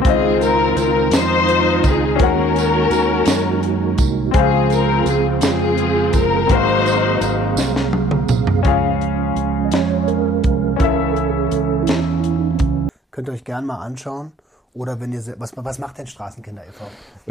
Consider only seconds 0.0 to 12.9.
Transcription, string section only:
\new Staff \with { instrumentName = "String section" } { \time 6/8 \key des \major \tempo 4. = 56 << { aes'8 bes'8 bes'8 c''4 aes'8 | bes'2~ bes'8 r8 | aes'8 bes'8 aes'8 aes'4 bes'8 | c''4 r2 |
r2. | r2. | } \\ { <c' f'>4. <ees' f'>4. | <des' ges'>2~ <des' ges'>8 r8 | <c' f'>4. <c' f'>4. | <ees' ges'>4. r4. |
r2. | r2. | } >> }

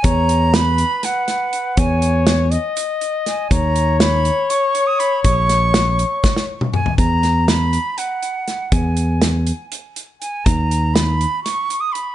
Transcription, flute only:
\new Staff \with { instrumentName = "Flute" } { \time 7/8 \key e \lydian \tempo 4 = 121 ais''4 b''4 fis''4. | gis''4 r2 gis''8 | ais''4 b''4 cis'''8. dis'''16 b''8 | cis'''2~ cis'''8 r8 gis''8 |
ais''4 b''4 fis''4. | gis''4 r2 gis''8 | ais''4 b''4 cis'''8. dis'''16 b''8 | }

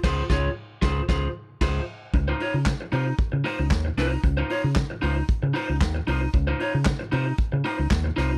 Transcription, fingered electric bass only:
\new Staff \with { instrumentName = "Fingered electric bass" } { \clef bass \time 4/4 \key des \major \tempo 4 = 114 des,8 des,8 r8 des,8 des,8 r8 des,8 r8 | des,8 r16 des8 r16 c8 r16 des16 r16 des,16 ees,8 c,8 | des,8 r16 des8 r16 des,8 r16 des16 r16 des,16 ees,8 c,8 | des,8 r16 des8 r16 c8 r16 des16 r16 des,16 ees,8 c,8 | }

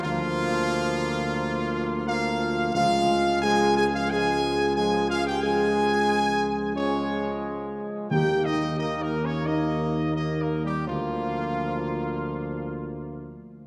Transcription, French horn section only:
\new Staff \with { instrumentName = "French horn section" } { \time 4/4 \key bes \dorian \tempo 4 = 89 f2. f'4 | f'4 aes'8 aes'16 f'16 aes'4 aes'8 f'16 g'16 | aes'2 des'4 r4 | g'8 ees'8 \tuplet 3/2 { ees'8 bes8 des'8 } ees'4 \tuplet 3/2 { ees'8 bes8 g8 } |
f2. r4 | }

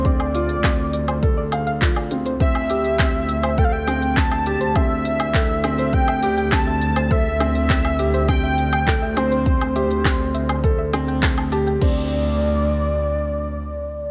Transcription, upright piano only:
\new Staff \with { instrumentName = "Upright piano" } { \time 4/4 \key a \phrygian \tempo 4 = 102 c'8 f'8 c'8 r8 a'8 f''8 f'8 c'8 | c'8 g'8 c'8 r8 a'8 c'8 c'8 g'8 | c'8 r8 a'8 c'8 c'8 g'8 c'8 r8 | a'8 c'8 c'8 g'8 c'8 r8 a'8 c'8 |
c'8 g'8 c'8 r8 a'8 c'8 c'8 g'8 | c'8 r2. r8 | }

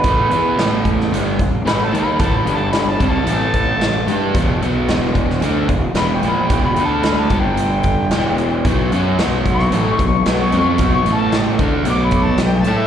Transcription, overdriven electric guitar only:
\new Staff \with { instrumentName = "Overdriven electric guitar" } { \clef bass \time 4/4 \key a \major \tempo 4 = 112 <a, e a>8 <e b e'>8 <a, e a>4 <g, d g>8 <a, e>8 <a, e a>8 <dis ais dis'>8 | <a, e a>8 <g, d g>4 <c g c'>8 <a, e a>4 <a, e>8 <g d' g'>8 | <e, b, e>8 <b, fis b>8 <e, b, e>4 <d a d'>8 <e, b,>8 <e, b, e>8 <ais, f ais>8 | <e, b, e>8 <d a d'>4 <g, d g>4. <e, b, e>4 |
<b, fis b>8 <fis cis' fis'>8 <b, fis b>4 <a, e a>8 <b, fis>8 <b, fis b>8 <f c' f'>8 | <b, fis b>8 <a, e a>4 <d a d'>8 <b, fis b>4 <b, fis>8 <a e' a'>8 | }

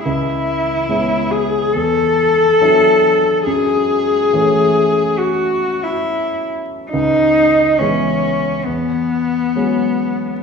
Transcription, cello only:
\new Staff \with { instrumentName = "Cello" } { \time 4/4 \key e \major \tempo 4 = 69 e'4. gis'8 a'2 | gis'2 fis'8. e'8. r8 | dis'4 cis'4 b2 | }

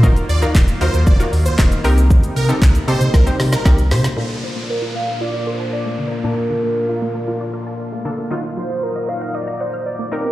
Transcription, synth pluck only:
\new Staff \with { instrumentName = "Synth pluck" } { \time 4/4 \key bes \major \tempo 4 = 116 <ees' f' ges' bes'>8 r16 <ees' f' ges' bes'>8 r16 <ees' f' ges' bes'>8 r16 <ees' f' ges' bes'>8 r16 <ees' f' ges' bes'>8 <c' ees' g' bes'>8~ | <c' ees' g' bes'>8 r16 <c' ees' g' a'>8 r16 <c' ees' g' a'>8 r16 <c' ees' g' c''>8 r16 <c' ees' g' bes'>8 r8 | <bes d' a'>1 | <bes d' a''>2.~ <bes d' a''>8 <bes d' a'>8 |
<ges ees' f'>2.~ <ges ees' f'>8 <c' ees' bes'>8 | }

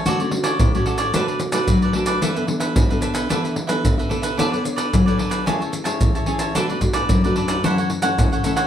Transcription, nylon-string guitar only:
\new Staff \with { instrumentName = "Nylon-string guitar" } { \time 4/4 \key b \dorian \tempo 4 = 111 << { <a cis' fis'>16 <a cis' fis'>16 <a cis' fis'>8. <a cis' fis'>8. <a d' fis'>8 r16 <a d' fis'>8. <a d' fis'>8 | <b d' a'>16 <b d' a'>16 <b d' a'>8. <b d' a'>8. <b d' a'>8 r16 <b d' a'>8. <b d' a'>16 r16 | <d' a' cis''>16 <d' a' cis''>16 <d' a' cis''>8. <d' a' cis''>8. <cis' e' gis'>8. <cis' e' gis'>8. <cis' e' gis'>8 | <a d' fis'>16 <a d' fis'>16 <a d' fis'>8. <a d' fis'>8. <e a cis'>8. <e a cis'>8. <e a cis'>16 r16 | } \\ { d4 a,4 b,4 fis4 | e4 b,4 e4 b,4 | b4 fis4 a4 e4 | b,4 fis,4 fis,4 cis4 | } >> }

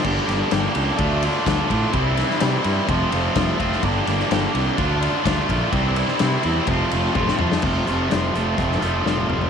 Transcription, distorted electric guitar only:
\new Staff \with { instrumentName = "Distorted electric guitar" } { \time 4/4 \key f \major \tempo 4 = 127 <g, d g bes d' g'>8 <g bes d' g'>8 <g, d g bes d' g'>8 <g bes d' g'>8 <d a d' f'>8 <a d' f'>8 <d a d' f'>8 <a d' f'>8 | <c e g c' e'>8 <g c' e'>8 <c e g c' e'>8 <g c' e'>8 <f, c f a c' f'>8 <f a c' f'>8 <f a c' f'>8 <f a c' f'>8 | <g, d g bes d' g'>8 <g bes d' g'>8 <g, d g bes d' g'>8 <g bes d' g'>8 <d a d' f'>8 <a d' f'>8 <d a d' f'>8 <a d' f'>8 | <c e g c' e'>8 <g c' e'>8 <c e g c' e'>8 <g c' e'>8 <f, c f a c' f'>8 <f a c' f'>8 <f a c' f'>8 <f a c' f'>8 |
<f, c f a c' f'>8 <f a c' f'>4 <f a c' f'>4 <f a c' f'>8 <f, c f a c' f'>8 <f a c' f'>8 | }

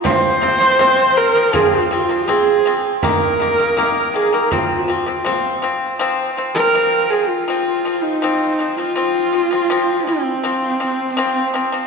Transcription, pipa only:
\new Staff \with { instrumentName = "Pipa" } { \clef bass \time 4/4 \tempo 4 = 81 <f c'>8 <f c'>16 <f c'>16 <f c'>8 <f c'>16 <f c'>16 <f c'>8 <f c'>16 <f c'>16 <f c'>8 <f c'>8 | <ees bes>8 <ees bes>16 <ees bes>16 <ees bes>8 <ees bes>16 <ees bes>16 <f c'>8 <f c'>16 <f c'>16 <f c'>8 <f c'>8 | <f c'>8 <f c'>16 <f c'>16 <f c'>8 <f c'>8 <f c'>8 <f c'>8 <f c'>8 <f c'>16 <f c'>16 | <f c'>8 <f c'>16 <f c'>16 <f c'>8 <f c'>8 <f c'>8 <f c'>8 <f c'>8 <f c'>16 <f c'>16 | }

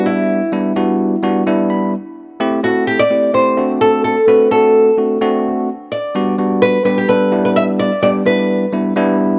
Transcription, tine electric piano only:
\new Staff \with { instrumentName = "Tine electric piano" } { \time 4/4 \key e \minor \tempo 4 = 128 << { r2. e''8 b''8 | r1 | r1 | r1 |
r1 | } \\ { <g b d' e'>8 r8 <g b d' e'>8 <g b d' fis'>4 <g b d' fis'>8 <g b d' e'>4 | r4 <a c' e' g'>8 <a c' e' a'>4 <a c' e' g'>8 <a c' e' g'>8 <a c' d' fis'>8~ | <a c' d' fis'>8 r8 <a c' d' fis'>8 <a c' d' fis'>4 <a c' d' fis'>8 <a c' d' fis'>4 | r4 <g b d' fis'>8 <g b d' fis'>4 <g b d' g'>8 <g b d' a'>8 <g b d' e'>8~ |
<g b d' e'>8 r8 <g b d' g'>8 <g b d' e'>4 <g b d' e'>8 <g b d' e'>4 | } >> }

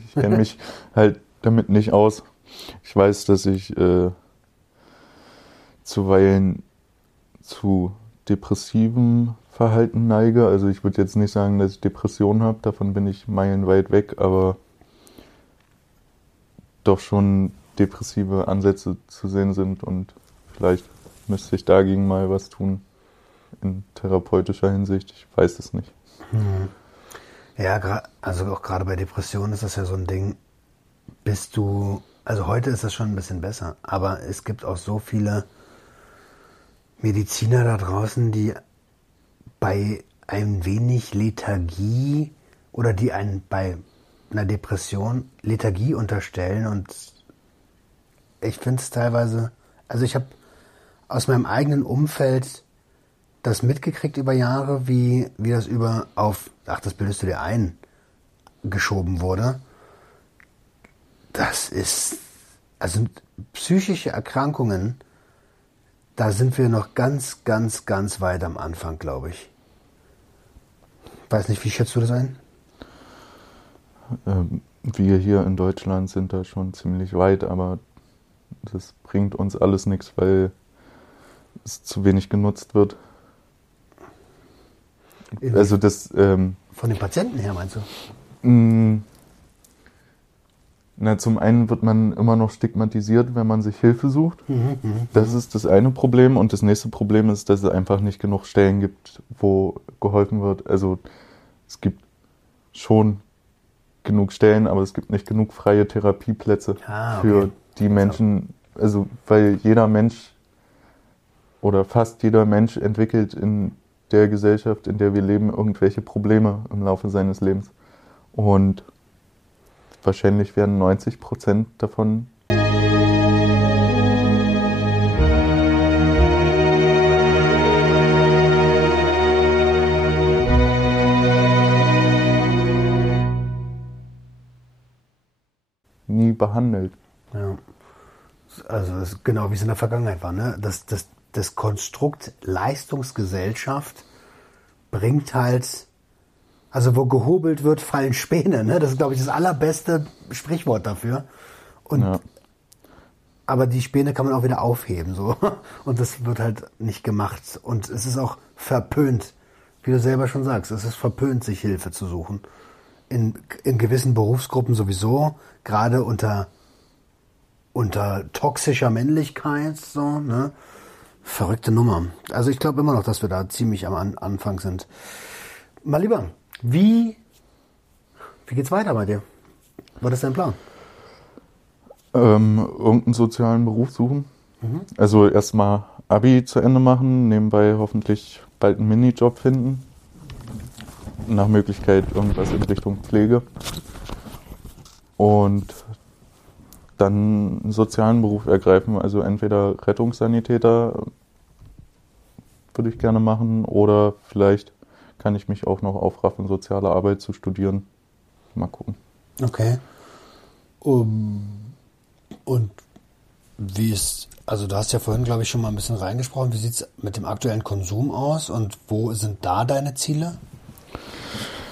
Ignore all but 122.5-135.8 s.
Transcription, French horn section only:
\new Staff \with { instrumentName = "French horn section" } { \time 4/4 \key ees \minor \tempo 4 = 90 ees'4. des'8 ces'4. r8 | ees'4. f'8 ges'4. aes'8 | ges'4. f'8 ges'4. ges'8 | b2 dis'4 f'4 |
r1 | }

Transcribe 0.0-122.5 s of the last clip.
Ich kenne mich halt damit nicht aus. Ich weiß, dass ich äh, zuweilen zu depressivem Verhalten neige. Also ich würde jetzt nicht sagen, dass ich Depressionen habe, davon bin ich meilenweit weg, aber doch schon depressive Ansätze zu sehen sind und vielleicht müsste ich dagegen mal was tun in therapeutischer Hinsicht. Ich weiß es nicht. Ja, gra- also auch gerade bei Depressionen ist das ja so ein Ding. Bist du, also heute ist das schon ein bisschen besser, aber es gibt auch so viele Mediziner da draußen, die bei ein wenig Lethargie oder die einen bei einer Depression Lethargie unterstellen und ich finde es teilweise, also ich habe aus meinem eigenen Umfeld das mitgekriegt über Jahre, wie, wie das über auf, ach, das bildest du dir ein, geschoben wurde. Das ist, also psychische Erkrankungen, da sind wir noch ganz, ganz, ganz weit am Anfang, glaube ich. Weiß nicht, wie schätzt du das ein? Ähm, wir hier in Deutschland sind da schon ziemlich weit, aber das bringt uns alles nichts, weil es zu wenig genutzt wird. Also das. Ähm, Von den Patienten her meinst du? mh, na, zum einen wird man immer noch stigmatisiert, wenn man sich Hilfe sucht. Das ist das eine Problem. Und das nächste Problem ist, dass es einfach nicht genug Stellen gibt, wo geholfen wird. Also es gibt schon genug Stellen, aber es gibt nicht genug freie Therapieplätze Ah, okay. für die Menschen. Also weil jeder Mensch oder fast jeder Mensch entwickelt in der Gesellschaft, in der wir leben, irgendwelche Probleme im Laufe seines Lebens. Und wahrscheinlich werden 90 Prozent davon